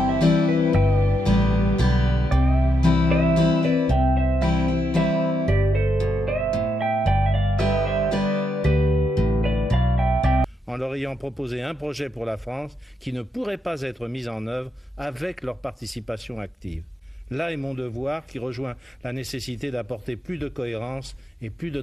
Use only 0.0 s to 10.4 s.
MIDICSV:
0, 0, Header, 1, 6, 480
1, 0, Start_track
1, 0, Key_signature, 0, "major"
1, 0, Tempo, 527704
1, 675, Time_signature, 3, 2, 24, 8
1, 9500, End_track
2, 0, Start_track
2, 0, Title_t, "Pedal steel guitar"
2, 0, Program_c, 0, 26
2, 0, Note_on_c, 0, 76, 75
2, 0, Note_on_c, 0, 79, 74
2, 651, Note_off_c, 0, 76, 0
2, 656, Note_off_c, 0, 79, 0
2, 678, Note_on_c, 0, 76, 74
2, 686, Note_on_c, 0, 79, 77
2, 906, Note_off_c, 0, 76, 0
2, 906, Note_on_c, 0, 74, 74
2, 2097, Note_off_c, 0, 74, 0
2, 2101, Note_off_c, 0, 79, 0
2, 2103, Note_on_c, 0, 74, 77
2, 2113, Note_on_c, 0, 79, 75
2, 2330, Note_off_c, 0, 74, 0
2, 2330, Note_on_c, 0, 76, 77
2, 3529, Note_off_c, 0, 76, 0
2, 3534, Note_off_c, 0, 79, 0
2, 4022, Note_on_c, 0, 76, 69
2, 4037, Note_on_c, 0, 79, 65
2, 6402, Note_off_c, 0, 76, 0
2, 6409, Note_off_c, 0, 79, 0
2, 6904, Note_on_c, 0, 76, 67
2, 6920, Note_on_c, 0, 79, 72
2, 7132, Note_off_c, 0, 76, 0
2, 7132, Note_on_c, 0, 74, 67
2, 9286, Note_off_c, 0, 74, 0
2, 9294, Note_off_c, 0, 79, 0
2, 9316, Note_on_c, 0, 74, 65
2, 9327, Note_on_c, 0, 79, 64
2, 9500, Note_off_c, 0, 74, 0
2, 9500, Note_off_c, 0, 79, 0
2, 9500, End_track
3, 0, Start_track
3, 0, Title_t, "Pedal steel guitar"
3, 0, Program_c, 1, 26
3, 83, Note_on_c, 1, 76, 88
3, 196, Note_off_c, 1, 76, 0
3, 207, Note_on_c, 1, 74, 105
3, 434, Note_off_c, 1, 74, 0
3, 442, Note_on_c, 1, 71, 95
3, 1837, Note_off_c, 1, 71, 0
3, 2832, Note_on_c, 1, 72, 82
3, 2834, Note_on_c, 1, 76, 108
3, 3277, Note_off_c, 1, 72, 0
3, 3317, Note_on_c, 1, 71, 76
3, 3318, Note_on_c, 1, 74, 100
3, 3324, Note_off_c, 1, 76, 0
3, 3536, Note_off_c, 1, 71, 0
3, 3548, Note_on_c, 1, 76, 71
3, 3555, Note_on_c, 1, 79, 95
3, 3559, Note_off_c, 1, 74, 0
3, 3771, Note_off_c, 1, 76, 0
3, 3790, Note_on_c, 1, 72, 67
3, 3796, Note_on_c, 1, 76, 83
3, 3798, Note_off_c, 1, 79, 0
3, 4472, Note_off_c, 1, 72, 0
3, 4508, Note_off_c, 1, 76, 0
3, 4514, Note_on_c, 1, 72, 71
3, 4519, Note_on_c, 1, 76, 91
3, 4957, Note_off_c, 1, 72, 0
3, 4988, Note_on_c, 1, 67, 64
3, 4993, Note_on_c, 1, 74, 84
3, 5007, Note_off_c, 1, 76, 0
3, 5211, Note_off_c, 1, 67, 0
3, 5226, Note_on_c, 1, 69, 64
3, 5228, Note_off_c, 1, 74, 0
3, 5232, Note_on_c, 1, 72, 88
3, 5673, Note_off_c, 1, 69, 0
3, 5700, Note_off_c, 1, 72, 0
3, 5710, Note_on_c, 1, 72, 70
3, 5716, Note_on_c, 1, 76, 101
3, 6157, Note_off_c, 1, 72, 0
3, 6180, Note_off_c, 1, 76, 0
3, 6191, Note_on_c, 1, 76, 72
3, 6201, Note_on_c, 1, 79, 91
3, 6413, Note_off_c, 1, 76, 0
3, 6424, Note_off_c, 1, 79, 0
3, 6429, Note_on_c, 1, 74, 71
3, 6434, Note_on_c, 1, 79, 97
3, 6597, Note_off_c, 1, 74, 0
3, 6599, Note_off_c, 1, 79, 0
3, 6604, Note_on_c, 1, 76, 63
3, 6667, Note_off_c, 1, 76, 0
3, 6675, Note_on_c, 1, 74, 70
3, 6686, Note_on_c, 1, 77, 88
3, 6895, Note_off_c, 1, 74, 0
3, 6909, Note_on_c, 1, 71, 64
3, 6921, Note_on_c, 1, 76, 86
3, 6925, Note_off_c, 1, 77, 0
3, 7133, Note_off_c, 1, 71, 0
3, 7145, Note_on_c, 1, 72, 66
3, 7149, Note_off_c, 1, 76, 0
3, 7160, Note_on_c, 1, 76, 90
3, 7371, Note_off_c, 1, 72, 0
3, 7378, Note_off_c, 1, 76, 0
3, 7391, Note_on_c, 1, 71, 67
3, 7400, Note_on_c, 1, 74, 96
3, 7838, Note_off_c, 1, 71, 0
3, 7842, Note_off_c, 1, 74, 0
3, 7865, Note_on_c, 1, 67, 69
3, 7875, Note_on_c, 1, 71, 85
3, 8552, Note_off_c, 1, 67, 0
3, 8576, Note_off_c, 1, 71, 0
3, 8586, Note_on_c, 1, 71, 58
3, 8599, Note_on_c, 1, 74, 85
3, 8812, Note_off_c, 1, 71, 0
3, 8819, Note_off_c, 1, 74, 0
3, 8844, Note_on_c, 1, 74, 69
3, 8856, Note_on_c, 1, 77, 91
3, 9062, Note_off_c, 1, 74, 0
3, 9073, Note_off_c, 1, 77, 0
3, 9077, Note_on_c, 1, 76, 60
3, 9086, Note_on_c, 1, 79, 87
3, 9298, Note_off_c, 1, 76, 0
3, 9303, Note_off_c, 1, 79, 0
3, 9322, Note_on_c, 1, 76, 72
3, 9331, Note_on_c, 1, 79, 94
3, 9500, Note_off_c, 1, 76, 0
3, 9500, Note_off_c, 1, 79, 0
3, 9500, End_track
4, 0, Start_track
4, 0, Title_t, "Steel-string acoustic guitar"
4, 0, Program_c, 2, 25
4, 0, Note_on_c, 2, 43, 92
4, 0, Note_on_c, 2, 60, 50
4, 0, Note_on_c, 2, 64, 64
4, 146, Note_off_c, 2, 43, 0
4, 183, Note_off_c, 2, 64, 0
4, 186, Note_off_c, 2, 60, 0
4, 188, Note_on_c, 2, 52, 97
4, 194, Note_on_c, 2, 55, 100
4, 197, Note_on_c, 2, 60, 109
4, 202, Note_on_c, 2, 64, 103
4, 646, Note_off_c, 2, 52, 0
4, 649, Note_off_c, 2, 55, 0
4, 651, Note_off_c, 2, 60, 0
4, 653, Note_off_c, 2, 64, 0
4, 666, Note_on_c, 2, 43, 85
4, 1140, Note_on_c, 2, 50, 84
4, 1146, Note_on_c, 2, 55, 100
4, 1150, Note_on_c, 2, 59, 96
4, 1155, Note_on_c, 2, 67, 95
4, 1579, Note_off_c, 2, 43, 0
4, 1601, Note_off_c, 2, 50, 0
4, 1604, Note_off_c, 2, 55, 0
4, 1606, Note_off_c, 2, 59, 0
4, 1608, Note_off_c, 2, 67, 0
4, 1622, Note_on_c, 2, 50, 91
4, 1629, Note_on_c, 2, 55, 95
4, 1631, Note_on_c, 2, 59, 102
4, 1637, Note_on_c, 2, 67, 101
4, 2081, Note_off_c, 2, 50, 0
4, 2085, Note_off_c, 2, 55, 0
4, 2086, Note_off_c, 2, 59, 0
4, 2089, Note_off_c, 2, 67, 0
4, 2108, Note_on_c, 2, 48, 81
4, 2575, Note_on_c, 2, 52, 89
4, 2582, Note_on_c, 2, 55, 94
4, 2587, Note_on_c, 2, 60, 94
4, 2592, Note_on_c, 2, 64, 99
4, 3019, Note_off_c, 2, 48, 0
4, 3037, Note_off_c, 2, 52, 0
4, 3040, Note_off_c, 2, 55, 0
4, 3043, Note_off_c, 2, 60, 0
4, 3045, Note_off_c, 2, 64, 0
4, 3057, Note_on_c, 2, 52, 89
4, 3064, Note_on_c, 2, 55, 93
4, 3068, Note_on_c, 2, 60, 104
4, 3074, Note_on_c, 2, 64, 101
4, 3288, Note_off_c, 2, 64, 0
4, 3293, Note_off_c, 2, 52, 0
4, 3296, Note_off_c, 2, 55, 0
4, 3298, Note_off_c, 2, 60, 0
4, 3299, Note_on_c, 2, 64, 70
4, 3310, Note_on_c, 2, 60, 59
4, 3533, Note_off_c, 2, 64, 0
4, 3539, Note_off_c, 2, 60, 0
4, 3540, Note_on_c, 2, 48, 79
4, 4015, Note_on_c, 2, 52, 75
4, 4020, Note_on_c, 2, 55, 76
4, 4026, Note_on_c, 2, 60, 77
4, 4030, Note_on_c, 2, 64, 86
4, 4247, Note_off_c, 2, 64, 0
4, 4251, Note_off_c, 2, 52, 0
4, 4254, Note_off_c, 2, 55, 0
4, 4257, Note_off_c, 2, 60, 0
4, 4258, Note_on_c, 2, 64, 62
4, 4272, Note_on_c, 2, 60, 46
4, 4455, Note_off_c, 2, 48, 0
4, 4491, Note_on_c, 2, 52, 77
4, 4492, Note_off_c, 2, 60, 0
4, 4493, Note_off_c, 2, 64, 0
4, 4499, Note_on_c, 2, 55, 84
4, 4503, Note_on_c, 2, 60, 85
4, 4508, Note_on_c, 2, 64, 89
4, 4955, Note_off_c, 2, 52, 0
4, 4959, Note_off_c, 2, 55, 0
4, 4961, Note_off_c, 2, 60, 0
4, 4964, Note_off_c, 2, 64, 0
4, 4983, Note_on_c, 2, 43, 73
4, 5458, Note_on_c, 2, 47, 79
4, 5898, Note_off_c, 2, 43, 0
4, 5919, Note_off_c, 2, 47, 0
4, 5940, Note_on_c, 2, 45, 85
4, 6400, Note_off_c, 2, 45, 0
4, 6421, Note_on_c, 2, 43, 80
4, 6899, Note_on_c, 2, 50, 78
4, 6903, Note_on_c, 2, 55, 78
4, 6908, Note_on_c, 2, 59, 77
4, 6911, Note_on_c, 2, 67, 97
4, 7338, Note_off_c, 2, 43, 0
4, 7361, Note_off_c, 2, 50, 0
4, 7363, Note_off_c, 2, 55, 0
4, 7365, Note_off_c, 2, 59, 0
4, 7367, Note_off_c, 2, 67, 0
4, 7378, Note_on_c, 2, 50, 77
4, 7383, Note_on_c, 2, 55, 82
4, 7390, Note_on_c, 2, 59, 81
4, 7392, Note_on_c, 2, 67, 95
4, 7841, Note_off_c, 2, 50, 0
4, 7843, Note_off_c, 2, 55, 0
4, 7847, Note_off_c, 2, 59, 0
4, 7847, Note_off_c, 2, 67, 0
4, 7859, Note_on_c, 2, 50, 79
4, 8339, Note_on_c, 2, 45, 79
4, 8778, Note_off_c, 2, 50, 0
4, 8802, Note_off_c, 2, 45, 0
4, 8823, Note_on_c, 2, 47, 82
4, 9284, Note_off_c, 2, 47, 0
4, 9308, Note_on_c, 2, 48, 78
4, 9500, Note_off_c, 2, 48, 0
4, 9500, End_track
5, 0, Start_track
5, 0, Title_t, "String section"
5, 0, Program_c, 3, 48
5, 0, Note_on_c, 3, 48, 72
5, 0, Note_on_c, 3, 52, 67
5, 0, Note_on_c, 3, 55, 61
5, 0, Note_on_c, 3, 64, 71
5, 0, Note_on_c, 3, 67, 76
5, 632, Note_off_c, 3, 55, 0
5, 647, Note_off_c, 3, 52, 0
5, 649, Note_off_c, 3, 48, 0
5, 649, Note_off_c, 3, 64, 0
5, 675, Note_on_c, 3, 50, 67
5, 681, Note_on_c, 3, 47, 70
5, 681, Note_on_c, 3, 55, 68
5, 681, Note_on_c, 3, 62, 68
5, 2096, Note_off_c, 3, 50, 0
5, 2099, Note_off_c, 3, 47, 0
5, 2099, Note_off_c, 3, 62, 0
5, 2114, Note_on_c, 3, 48, 74
5, 2115, Note_on_c, 3, 64, 65
5, 2123, Note_on_c, 3, 52, 70
5, 3516, Note_off_c, 3, 67, 0
5, 3522, Note_off_c, 3, 55, 0
5, 3535, Note_off_c, 3, 48, 0
5, 3536, Note_off_c, 3, 64, 0
5, 3539, Note_off_c, 3, 52, 0
5, 9500, End_track
6, 0, Start_track
6, 0, Title_t, "Fingered electric bass"
6, 0, Program_c, 4, 33
6, 0, Note_on_c, 4, 31, 83
6, 298, Note_off_c, 4, 31, 0
6, 675, Note_on_c, 4, 31, 95
6, 1027, Note_off_c, 4, 31, 0
6, 1154, Note_on_c, 4, 33, 92
6, 1560, Note_off_c, 4, 33, 0
6, 1631, Note_on_c, 4, 35, 81
6, 2038, Note_off_c, 4, 35, 0
6, 2107, Note_on_c, 4, 36, 97
6, 3168, Note_off_c, 4, 36, 0
6, 3542, Note_on_c, 4, 36, 89
6, 4606, Note_off_c, 4, 36, 0
6, 4982, Note_on_c, 4, 31, 81
6, 6047, Note_off_c, 4, 31, 0
6, 6418, Note_on_c, 4, 31, 79
6, 7486, Note_off_c, 4, 31, 0
6, 7866, Note_on_c, 4, 38, 81
6, 8222, Note_off_c, 4, 38, 0
6, 8345, Note_on_c, 4, 33, 74
6, 8756, Note_off_c, 4, 33, 0
6, 8831, Note_on_c, 4, 35, 75
6, 9240, Note_off_c, 4, 35, 0
6, 9309, Note_on_c, 4, 36, 86
6, 9500, Note_off_c, 4, 36, 0
6, 9500, End_track
0, 0, End_of_file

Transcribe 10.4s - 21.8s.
en leur ayant proposé un projet pour la France qui ne pourrait pas être mis en œuvre avec leur participation active. Là est mon devoir qui rejoint la nécessité d'apporter plus de cohérence et plus de